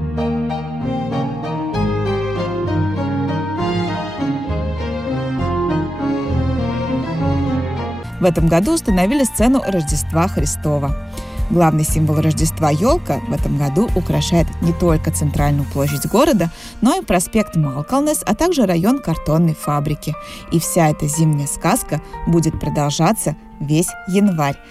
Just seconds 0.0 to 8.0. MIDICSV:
0, 0, Header, 1, 11, 480
1, 0, Start_track
1, 0, Key_signature, -4, "major"
1, 0, Tempo, 621118
1, 1349, Time_signature, 6, 3, 24, 8
1, 2295, Tempo, 599401
1, 6348, End_track
2, 0, Start_track
2, 0, Title_t, "Flute section"
2, 0, Program_c, 0, 73
2, 145, Note_on_c, 0, 79, 42
2, 191, Note_off_c, 0, 79, 0
2, 375, Note_on_c, 0, 79, 45
2, 421, Note_off_c, 0, 79, 0
2, 625, Note_on_c, 0, 79, 50
2, 849, Note_off_c, 0, 79, 0
2, 872, Note_on_c, 0, 80, 49
2, 1107, Note_off_c, 0, 80, 0
2, 1113, Note_on_c, 0, 82, 50
2, 1351, Note_off_c, 0, 82, 0
2, 6348, End_track
3, 0, Start_track
3, 0, Title_t, "Violin section"
3, 0, Program_c, 1, 48
3, 139, Note_on_c, 1, 79, 44
3, 143, Note_on_c, 1, 75, 43
3, 201, Note_off_c, 1, 79, 0
3, 204, Note_off_c, 1, 75, 0
3, 384, Note_on_c, 1, 79, 43
3, 389, Note_on_c, 1, 75, 43
3, 446, Note_off_c, 1, 79, 0
3, 451, Note_off_c, 1, 75, 0
3, 614, Note_on_c, 1, 72, 54
3, 843, Note_off_c, 1, 72, 0
3, 868, Note_on_c, 1, 73, 60
3, 870, Note_on_c, 1, 75, 46
3, 871, Note_on_c, 1, 79, 44
3, 930, Note_off_c, 1, 73, 0
3, 932, Note_off_c, 1, 75, 0
3, 933, Note_off_c, 1, 79, 0
3, 1112, Note_on_c, 1, 75, 55
3, 1112, Note_on_c, 1, 79, 39
3, 1116, Note_off_c, 1, 75, 0
3, 1116, Note_on_c, 1, 75, 43
3, 1174, Note_off_c, 1, 79, 0
3, 1178, Note_off_c, 1, 75, 0
3, 1350, Note_on_c, 1, 80, 70
3, 1412, Note_off_c, 1, 80, 0
3, 1592, Note_on_c, 1, 79, 67
3, 1654, Note_off_c, 1, 79, 0
3, 1832, Note_on_c, 1, 77, 71
3, 1893, Note_off_c, 1, 77, 0
3, 2066, Note_on_c, 1, 75, 61
3, 2128, Note_off_c, 1, 75, 0
3, 2297, Note_on_c, 1, 73, 70
3, 2361, Note_off_c, 1, 73, 0
3, 2546, Note_on_c, 1, 75, 60
3, 2610, Note_off_c, 1, 75, 0
3, 2785, Note_on_c, 1, 77, 69
3, 3021, Note_off_c, 1, 77, 0
3, 3034, Note_on_c, 1, 75, 63
3, 3270, Note_off_c, 1, 75, 0
3, 3271, Note_on_c, 1, 73, 65
3, 3335, Note_off_c, 1, 73, 0
3, 3513, Note_on_c, 1, 68, 56
3, 3577, Note_off_c, 1, 68, 0
3, 3756, Note_on_c, 1, 70, 65
3, 3820, Note_off_c, 1, 70, 0
3, 3998, Note_on_c, 1, 72, 57
3, 4229, Note_off_c, 1, 72, 0
3, 4234, Note_on_c, 1, 77, 63
3, 4298, Note_off_c, 1, 77, 0
3, 4482, Note_on_c, 1, 75, 63
3, 4546, Note_off_c, 1, 75, 0
3, 4724, Note_on_c, 1, 73, 64
3, 4953, Note_off_c, 1, 73, 0
3, 4961, Note_on_c, 1, 72, 57
3, 5195, Note_off_c, 1, 72, 0
3, 5199, Note_on_c, 1, 70, 62
3, 5432, Note_off_c, 1, 70, 0
3, 5432, Note_on_c, 1, 72, 56
3, 5544, Note_on_c, 1, 76, 61
3, 5549, Note_off_c, 1, 72, 0
3, 5664, Note_off_c, 1, 76, 0
3, 5669, Note_on_c, 1, 73, 64
3, 5897, Note_on_c, 1, 72, 57
3, 5899, Note_off_c, 1, 73, 0
3, 5961, Note_off_c, 1, 72, 0
3, 6136, Note_on_c, 1, 70, 58
3, 6200, Note_off_c, 1, 70, 0
3, 6348, End_track
4, 0, Start_track
4, 0, Title_t, "Violin section"
4, 0, Program_c, 2, 48
4, 133, Note_on_c, 2, 82, 44
4, 195, Note_off_c, 2, 82, 0
4, 383, Note_on_c, 2, 82, 44
4, 445, Note_off_c, 2, 82, 0
4, 872, Note_on_c, 2, 82, 41
4, 934, Note_off_c, 2, 82, 0
4, 1103, Note_on_c, 2, 82, 43
4, 1165, Note_off_c, 2, 82, 0
4, 1340, Note_on_c, 2, 72, 68
4, 2024, Note_off_c, 2, 72, 0
4, 2047, Note_on_c, 2, 70, 56
4, 2760, Note_off_c, 2, 70, 0
4, 2778, Note_on_c, 2, 68, 59
4, 3490, Note_off_c, 2, 68, 0
4, 3501, Note_on_c, 2, 72, 67
4, 4226, Note_off_c, 2, 72, 0
4, 4236, Note_on_c, 2, 68, 54
4, 4941, Note_off_c, 2, 68, 0
4, 4946, Note_on_c, 2, 72, 61
4, 5661, Note_on_c, 2, 68, 65
4, 5662, Note_off_c, 2, 72, 0
4, 6348, Note_off_c, 2, 68, 0
4, 6348, End_track
5, 0, Start_track
5, 0, Title_t, "Harp"
5, 0, Program_c, 3, 46
5, 0, Note_on_c, 3, 51, 49
5, 0, Note_on_c, 3, 70, 42
5, 133, Note_on_c, 3, 63, 35
5, 370, Note_off_c, 3, 70, 0
5, 379, Note_on_c, 3, 70, 41
5, 623, Note_on_c, 3, 67, 42
5, 858, Note_off_c, 3, 70, 0
5, 868, Note_on_c, 3, 70, 38
5, 1096, Note_off_c, 3, 63, 0
5, 1106, Note_on_c, 3, 63, 39
5, 1352, Note_on_c, 3, 44, 57
5, 1366, Note_off_c, 3, 51, 0
5, 1368, Note_off_c, 3, 67, 0
5, 1369, Note_off_c, 3, 70, 0
5, 1590, Note_on_c, 3, 56, 44
5, 1812, Note_off_c, 3, 63, 0
5, 1821, Note_on_c, 3, 63, 44
5, 1825, Note_on_c, 3, 72, 46
5, 2060, Note_on_c, 3, 43, 55
5, 2079, Note_off_c, 3, 72, 0
5, 2080, Note_off_c, 3, 44, 0
5, 2080, Note_off_c, 3, 56, 0
5, 2297, Note_on_c, 3, 58, 46
5, 2535, Note_off_c, 3, 63, 0
5, 2542, Note_on_c, 3, 63, 42
5, 2549, Note_on_c, 3, 73, 46
5, 2785, Note_on_c, 3, 44, 55
5, 2801, Note_off_c, 3, 43, 0
5, 2801, Note_off_c, 3, 58, 0
5, 2805, Note_off_c, 3, 73, 0
5, 3026, Note_on_c, 3, 56, 42
5, 3268, Note_on_c, 3, 72, 45
5, 3507, Note_on_c, 3, 68, 47
5, 3735, Note_off_c, 3, 72, 0
5, 3745, Note_on_c, 3, 72, 44
5, 3978, Note_off_c, 3, 63, 0
5, 3987, Note_on_c, 3, 63, 44
5, 4230, Note_on_c, 3, 41, 57
5, 4250, Note_off_c, 3, 44, 0
5, 4464, Note_off_c, 3, 56, 0
5, 4474, Note_on_c, 3, 56, 40
5, 4702, Note_off_c, 3, 63, 0
5, 4705, Note_off_c, 3, 72, 0
5, 4712, Note_on_c, 3, 63, 43
5, 4715, Note_on_c, 3, 72, 48
5, 4955, Note_on_c, 3, 40, 51
5, 4971, Note_off_c, 3, 41, 0
5, 4971, Note_off_c, 3, 63, 0
5, 4972, Note_off_c, 3, 68, 0
5, 4973, Note_off_c, 3, 56, 0
5, 5195, Note_on_c, 3, 58, 42
5, 5426, Note_off_c, 3, 72, 0
5, 5431, Note_on_c, 3, 67, 43
5, 5436, Note_on_c, 3, 72, 42
5, 5672, Note_on_c, 3, 41, 59
5, 5686, Note_off_c, 3, 40, 0
5, 5686, Note_off_c, 3, 58, 0
5, 5686, Note_off_c, 3, 67, 0
5, 5909, Note_on_c, 3, 56, 43
5, 6133, Note_off_c, 3, 72, 0
5, 6143, Note_on_c, 3, 72, 48
5, 6348, Note_off_c, 3, 41, 0
5, 6348, Note_off_c, 3, 56, 0
5, 6348, Note_off_c, 3, 72, 0
5, 6348, End_track
6, 0, Start_track
6, 0, Title_t, "Clarinet"
6, 0, Program_c, 4, 71
6, 130, Note_on_c, 4, 75, 47
6, 219, Note_off_c, 4, 75, 0
6, 376, Note_on_c, 4, 75, 38
6, 464, Note_off_c, 4, 75, 0
6, 618, Note_on_c, 4, 60, 61
6, 728, Note_off_c, 4, 60, 0
6, 854, Note_on_c, 4, 61, 57
6, 966, Note_off_c, 4, 61, 0
6, 1101, Note_on_c, 4, 63, 62
6, 1211, Note_off_c, 4, 63, 0
6, 1347, Note_on_c, 4, 68, 81
6, 1586, Note_on_c, 4, 67, 86
6, 1597, Note_off_c, 4, 68, 0
6, 1823, Note_on_c, 4, 65, 75
6, 1835, Note_off_c, 4, 67, 0
6, 2059, Note_off_c, 4, 65, 0
6, 2063, Note_on_c, 4, 63, 79
6, 2287, Note_off_c, 4, 63, 0
6, 2292, Note_on_c, 4, 61, 72
6, 2532, Note_off_c, 4, 61, 0
6, 2544, Note_on_c, 4, 63, 79
6, 2779, Note_off_c, 4, 63, 0
6, 2784, Note_on_c, 4, 65, 80
6, 2892, Note_off_c, 4, 65, 0
6, 3033, Note_on_c, 4, 63, 77
6, 3139, Note_off_c, 4, 63, 0
6, 3266, Note_on_c, 4, 61, 68
6, 3374, Note_off_c, 4, 61, 0
6, 3512, Note_on_c, 4, 56, 68
6, 3619, Note_off_c, 4, 56, 0
6, 3749, Note_on_c, 4, 58, 61
6, 3984, Note_off_c, 4, 58, 0
6, 3997, Note_on_c, 4, 60, 74
6, 4229, Note_off_c, 4, 60, 0
6, 4240, Note_on_c, 4, 65, 83
6, 4469, Note_off_c, 4, 65, 0
6, 4474, Note_on_c, 4, 63, 74
6, 4581, Note_off_c, 4, 63, 0
6, 4710, Note_on_c, 4, 61, 67
6, 4818, Note_off_c, 4, 61, 0
6, 4953, Note_on_c, 4, 60, 76
6, 5190, Note_on_c, 4, 58, 72
6, 5202, Note_off_c, 4, 60, 0
6, 5424, Note_off_c, 4, 58, 0
6, 5429, Note_on_c, 4, 60, 67
6, 5545, Note_off_c, 4, 60, 0
6, 5570, Note_on_c, 4, 64, 70
6, 5618, Note_off_c, 4, 64, 0
6, 5679, Note_on_c, 4, 61, 75
6, 5782, Note_off_c, 4, 61, 0
6, 5907, Note_on_c, 4, 60, 75
6, 6012, Note_off_c, 4, 60, 0
6, 6146, Note_on_c, 4, 58, 64
6, 6250, Note_off_c, 4, 58, 0
6, 6348, End_track
7, 0, Start_track
7, 0, Title_t, "French horn section"
7, 0, Program_c, 5, 60
7, 619, Note_on_c, 5, 60, 56
7, 846, Note_off_c, 5, 60, 0
7, 870, Note_on_c, 5, 61, 56
7, 978, Note_off_c, 5, 61, 0
7, 1101, Note_on_c, 5, 63, 59
7, 1338, Note_on_c, 5, 68, 71
7, 1340, Note_off_c, 5, 63, 0
7, 1447, Note_off_c, 5, 68, 0
7, 1578, Note_on_c, 5, 67, 69
7, 1686, Note_off_c, 5, 67, 0
7, 1822, Note_on_c, 5, 65, 68
7, 2054, Note_off_c, 5, 65, 0
7, 2058, Note_on_c, 5, 63, 62
7, 2164, Note_off_c, 5, 63, 0
7, 2299, Note_on_c, 5, 61, 64
7, 2407, Note_off_c, 5, 61, 0
7, 2555, Note_on_c, 5, 63, 63
7, 2661, Note_off_c, 5, 63, 0
7, 2790, Note_on_c, 5, 65, 64
7, 2897, Note_off_c, 5, 65, 0
7, 3025, Note_on_c, 5, 63, 59
7, 3133, Note_off_c, 5, 63, 0
7, 3259, Note_on_c, 5, 61, 65
7, 3369, Note_off_c, 5, 61, 0
7, 3505, Note_on_c, 5, 56, 59
7, 3614, Note_off_c, 5, 56, 0
7, 3751, Note_on_c, 5, 58, 58
7, 3859, Note_off_c, 5, 58, 0
7, 3978, Note_on_c, 5, 60, 63
7, 4089, Note_off_c, 5, 60, 0
7, 4222, Note_on_c, 5, 65, 64
7, 4332, Note_off_c, 5, 65, 0
7, 4470, Note_on_c, 5, 63, 62
7, 4706, Note_off_c, 5, 63, 0
7, 4722, Note_on_c, 5, 61, 61
7, 4828, Note_off_c, 5, 61, 0
7, 4957, Note_on_c, 5, 60, 54
7, 5063, Note_off_c, 5, 60, 0
7, 5179, Note_on_c, 5, 58, 55
7, 5288, Note_off_c, 5, 58, 0
7, 5425, Note_on_c, 5, 60, 63
7, 5479, Note_off_c, 5, 60, 0
7, 5534, Note_on_c, 5, 64, 55
7, 5590, Note_off_c, 5, 64, 0
7, 5660, Note_on_c, 5, 61, 65
7, 5891, Note_on_c, 5, 60, 57
7, 5894, Note_off_c, 5, 61, 0
7, 6000, Note_off_c, 5, 60, 0
7, 6141, Note_on_c, 5, 58, 60
7, 6348, Note_off_c, 5, 58, 0
7, 6348, End_track
8, 0, Start_track
8, 0, Title_t, "Viola section"
8, 0, Program_c, 6, 48
8, 0, Note_on_c, 6, 58, 63
8, 1078, Note_off_c, 6, 58, 0
8, 1824, Note_on_c, 6, 63, 60
8, 1826, Note_on_c, 6, 60, 57
8, 1999, Note_off_c, 6, 63, 0
8, 2000, Note_off_c, 6, 60, 0
8, 2539, Note_on_c, 6, 61, 54
8, 2541, Note_on_c, 6, 63, 50
8, 2719, Note_off_c, 6, 61, 0
8, 2720, Note_off_c, 6, 63, 0
8, 3263, Note_on_c, 6, 60, 55
8, 3263, Note_on_c, 6, 63, 58
8, 3443, Note_off_c, 6, 60, 0
8, 3443, Note_off_c, 6, 63, 0
8, 3981, Note_on_c, 6, 60, 51
8, 3984, Note_on_c, 6, 63, 50
8, 4164, Note_off_c, 6, 60, 0
8, 4165, Note_off_c, 6, 63, 0
8, 4710, Note_on_c, 6, 63, 54
8, 4712, Note_on_c, 6, 56, 56
8, 4889, Note_off_c, 6, 63, 0
8, 4891, Note_off_c, 6, 56, 0
8, 5426, Note_on_c, 6, 58, 55
8, 5426, Note_on_c, 6, 67, 50
8, 5603, Note_off_c, 6, 67, 0
8, 5604, Note_off_c, 6, 58, 0
8, 6146, Note_on_c, 6, 65, 55
8, 6148, Note_on_c, 6, 56, 57
8, 6318, Note_off_c, 6, 65, 0
8, 6319, Note_off_c, 6, 56, 0
8, 6348, End_track
9, 0, Start_track
9, 0, Title_t, "Bassoon"
9, 0, Program_c, 7, 70
9, 135, Note_on_c, 7, 58, 43
9, 223, Note_off_c, 7, 58, 0
9, 382, Note_on_c, 7, 58, 42
9, 469, Note_off_c, 7, 58, 0
9, 862, Note_on_c, 7, 58, 41
9, 950, Note_off_c, 7, 58, 0
9, 1104, Note_on_c, 7, 58, 40
9, 1192, Note_off_c, 7, 58, 0
9, 6348, End_track
10, 0, Start_track
10, 0, Title_t, "Cello section"
10, 0, Program_c, 8, 48
10, 0, Note_on_c, 8, 51, 65
10, 482, Note_off_c, 8, 51, 0
10, 620, Note_on_c, 8, 46, 54
10, 620, Note_on_c, 8, 48, 49
10, 682, Note_off_c, 8, 48, 0
10, 862, Note_on_c, 8, 49, 55
10, 923, Note_off_c, 8, 49, 0
10, 1104, Note_on_c, 8, 51, 58
10, 1209, Note_off_c, 8, 46, 0
10, 1342, Note_off_c, 8, 51, 0
10, 1345, Note_on_c, 8, 56, 77
10, 1407, Note_off_c, 8, 56, 0
10, 1587, Note_on_c, 8, 55, 64
10, 1649, Note_off_c, 8, 55, 0
10, 1819, Note_on_c, 8, 53, 61
10, 1881, Note_off_c, 8, 53, 0
10, 2058, Note_on_c, 8, 51, 61
10, 2289, Note_off_c, 8, 51, 0
10, 2295, Note_on_c, 8, 49, 57
10, 2533, Note_off_c, 8, 49, 0
10, 2534, Note_on_c, 8, 51, 63
10, 2598, Note_off_c, 8, 51, 0
10, 2782, Note_on_c, 8, 53, 70
10, 3019, Note_off_c, 8, 53, 0
10, 3022, Note_on_c, 8, 51, 64
10, 3086, Note_off_c, 8, 51, 0
10, 3264, Note_on_c, 8, 49, 58
10, 3328, Note_off_c, 8, 49, 0
10, 3503, Note_on_c, 8, 44, 51
10, 3740, Note_off_c, 8, 44, 0
10, 3743, Note_on_c, 8, 46, 62
10, 3807, Note_off_c, 8, 46, 0
10, 3980, Note_on_c, 8, 48, 60
10, 4220, Note_off_c, 8, 48, 0
10, 4225, Note_on_c, 8, 53, 71
10, 4289, Note_off_c, 8, 53, 0
10, 4461, Note_on_c, 8, 51, 64
10, 4525, Note_off_c, 8, 51, 0
10, 4710, Note_on_c, 8, 49, 58
10, 4946, Note_off_c, 8, 49, 0
10, 4954, Note_on_c, 8, 48, 56
10, 5018, Note_off_c, 8, 48, 0
10, 5189, Note_on_c, 8, 46, 56
10, 5422, Note_off_c, 8, 46, 0
10, 5425, Note_on_c, 8, 48, 60
10, 5473, Note_off_c, 8, 48, 0
10, 5547, Note_on_c, 8, 52, 60
10, 5663, Note_off_c, 8, 52, 0
10, 5666, Note_on_c, 8, 49, 64
10, 5901, Note_on_c, 8, 48, 62
10, 5902, Note_off_c, 8, 49, 0
10, 6132, Note_off_c, 8, 48, 0
10, 6135, Note_on_c, 8, 46, 61
10, 6199, Note_off_c, 8, 46, 0
10, 6348, End_track
11, 0, Start_track
11, 0, Title_t, "Double bass section"
11, 0, Program_c, 10, 48
11, 0, Note_on_c, 10, 39, 57
11, 482, Note_off_c, 10, 39, 0
11, 623, Note_on_c, 10, 34, 52
11, 1210, Note_off_c, 10, 34, 0
11, 1351, Note_on_c, 10, 32, 66
11, 1923, Note_off_c, 10, 32, 0
11, 2062, Note_on_c, 10, 31, 65
11, 2641, Note_off_c, 10, 31, 0
11, 2783, Note_on_c, 10, 32, 62
11, 3366, Note_off_c, 10, 32, 0
11, 3505, Note_on_c, 10, 39, 64
11, 4087, Note_off_c, 10, 39, 0
11, 4232, Note_on_c, 10, 29, 61
11, 4814, Note_off_c, 10, 29, 0
11, 4954, Note_on_c, 10, 28, 67
11, 5527, Note_off_c, 10, 28, 0
11, 5665, Note_on_c, 10, 29, 67
11, 6235, Note_off_c, 10, 29, 0
11, 6348, End_track
0, 0, End_of_file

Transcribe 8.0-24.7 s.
в этом году установили сцену Рождества Христова. Главный символ Рождества елка в этом году украшает не только центральную площадь города, но и проспект Малкалнес, а также район картонной фабрики. И вся эта зимняя сказка будет продолжаться весь январь.